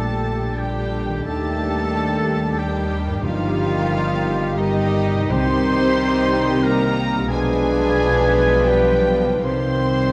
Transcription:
Already playing: A#1 A#2 D3 G3 A3 A#3 D4 G4 A4 A5
0.53 D3 G3 D4 G4 G5
0.57 G3 G4
1.08 D#3
1.13 G3
1.17 D4
1.22 D#3 G3 A3 G4 A5
1.26 D#2 G3 D4 G4 A4
2.57 D#3 G3 D4 G4 G5
3.06 G2
3.10 A#3
3.15 D#4
3.19 G1 G2 F3 G3 D#4 G4 F5
3.24 D#3 D#4 F4
4.56 D#3 G3 D#4 G4 D#5
5.13 C3
5.18 C4
5.22 D#4
5.26 D#3 C4 G4 C5 C6
5.30 C2 C3 G3 D#4 G4 C5
6.63 A#3 A#4 A#5
7.13 B2
7.18 D4
7.22 F4
7.28 B1 B2 F3 G#3 B3 D4 F4 G#4 B4 G#5
8.66 G3 G4 G5
9.25 C3
9.30 C4
9.34 D#4
9.39 G3 G4
9.43 C2 C3 D#3 C4 G4 C5 C6

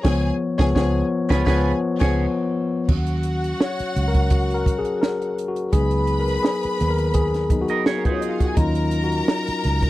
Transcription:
0.03 C#2 F3 B3 G#4 C#5 G#5, kick, snare, crash
0.58 C#2 F3 B3 G#4 C#5 G#5, kick, snare
0.75 C#2 F3 B3 G#4 C#5 G#5, kick, snare
1.29 C#2 F3 B3 F4 G#4 B4 C#5 G#5, kick, snare
1.46 C#2 F3 B3 F4 G#4 B4 C#5 G#5, kick, snare
2.00 C#2 F3 B3 G#4 C#5 G#5, kick, snare, crash
2.87 D#2 F#3 C#4 F#4 F#5, kick, crash
3.07 closed hi-hat
3.23 closed hi-hat
3.44 closed hi-hat
3.60 C#5, snare
3.79 muted fingered electric bass stroke, closed hi-hat
3.96 C#2 F#3 C#4 F#4, closed hi-hat
4.08 A#4
4.14 kick, closed hi-hat
4.30 F#4, kick, closed hi-hat
4.50 A#4, closed hi-hat
4.66 kick, closed hi-hat
4.78 G#4
4.85 closed hi-hat
5.02 A#4, snare
5.22 closed hi-hat
5.38 closed hi-hat
5.48 F#4
5.56 closed hi-hat
5.73 C#2 F#3 B3 D#4 G#4 B4 B5, kick, closed hi-hat
5.91 closed hi-hat
6.07 closed hi-hat
6.20 A#4
6.28 closed hi-hat
6.43 G#4, snare
6.63 muted fingered electric bass stroke, closed hi-hat
6.80 D#2, snare, closed hi-hat
6.90 A#4
6.98 closed hi-hat
7.14 G#4, kick, closed hi-hat
7.34 snare, closed hi-hat
7.50 F#3 B3 D#4, kick, closed hi-hat
7.61 F#4
7.68 A#4 D#5, closed hi-hat
7.86 G#4 C#5, snare
7.96 A#3 A#4
8.04 B3 D#4 G#4 B4, kick, closed hi-hat
8.09 C#4 F4 C#5
8.21 D#4 D#5, closed hi-hat
8.31 F4 F5
8.40 F#4 F#5, kick, closed hi-hat
8.49 G#4 G#5
8.56 D#2 F#3 C#4 D#4 F4 A#4 A#5, kick, closed hi-hat
8.75 closed hi-hat
8.91 closed hi-hat
9.04 F#4
9.12 closed hi-hat
9.28 snare
9.47 muted fingered electric bass stroke, closed hi-hat
9.64 C#2, snare, closed hi-hat
9.82 kick, closed hi-hat

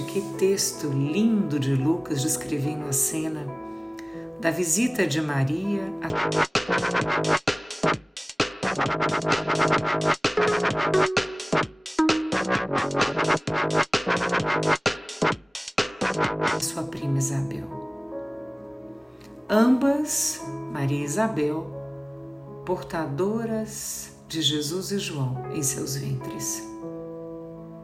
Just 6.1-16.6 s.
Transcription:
6.10 G#1
6.32 open hi-hat
6.45 closed hi-hat
6.55 kick, snare, closed hi-hat
6.68 A#1
6.78 kick, open hi-hat
6.91 closed hi-hat
7.01 G#1, kick, closed hi-hat
7.24 open hi-hat
7.37 closed hi-hat
7.47 kick, snare, closed hi-hat
7.71 open hi-hat
7.83 G#1, closed hi-hat
7.94 kick, closed hi-hat
8.17 open hi-hat
8.29 closed hi-hat
8.40 kick, snare, closed hi-hat
8.63 B1, kick, open hi-hat
8.75 F#1, closed hi-hat
8.86 G#1, kick, closed hi-hat
9.09 kick, open hi-hat
9.22 G#1, closed hi-hat
9.32 kick, snare, closed hi-hat
9.45 G#1
9.55 open hi-hat
9.68 closed hi-hat
9.78 G#1, kick, closed hi-hat
10.01 open hi-hat
10.14 closed hi-hat
10.24 kick, snare, closed hi-hat
10.37 A#1 G#4
10.47 G#4, kick, open hi-hat
10.60 closed hi-hat
10.70 G#1, kick, closed hi-hat
10.94 F#4, open hi-hat
11.06 closed hi-hat
11.17 kick, snare, closed hi-hat
11.40 open hi-hat
11.52 G#1, closed hi-hat
11.63 kick, closed hi-hat
11.86 open hi-hat
11.99 D#4, closed hi-hat
12.09 D#4, kick, snare, closed hi-hat
12.32 B1, kick, open hi-hat
12.45 B1, closed hi-hat
12.55 kick, closed hi-hat
12.68 F#1
12.78 kick, open hi-hat
12.91 closed hi-hat
13.01 kick, snare, closed hi-hat
13.14 G#1
13.24 open hi-hat
13.37 closed hi-hat
13.47 G#1, kick, closed hi-hat
13.70 open hi-hat
13.83 closed hi-hat
13.93 kick, snare, closed hi-hat
14.06 A#1
14.17 kick, open hi-hat
14.29 closed hi-hat
14.40 G#1, kick, closed hi-hat
14.63 open hi-hat
14.76 closed hi-hat
14.86 kick, snare, closed hi-hat
15.09 open hi-hat
15.22 G#1, closed hi-hat
15.32 kick, closed hi-hat
15.55 open hi-hat
15.68 closed hi-hat
15.78 kick, snare, closed hi-hat
16.01 B1, kick, open hi-hat
16.14 G#1, closed hi-hat
16.24 kick, closed hi-hat
16.47 kick, open hi-hat

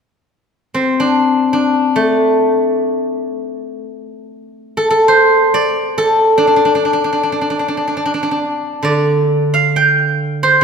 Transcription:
0.74 C4
1.00 D4
1.53 D4
1.96 A3
4.77 A4
4.90 A4
5.08 C5
5.54 D5
5.98 A4
6.38 D4
6.47 D4
6.56 D4
6.65 D4
6.75 D4
6.85 D4
6.93 D4
7.04 D4
7.13 D4
7.23 D4
7.32 D4
7.41 D4
7.50 D4
7.59 D4
7.68 D4
7.77 D4
7.88 D4
7.97 D4
8.05 D4
8.14 D4
8.23 D4
8.31 D4
8.83 D3 D5
9.54 F5
9.76 G5
10.43 C5

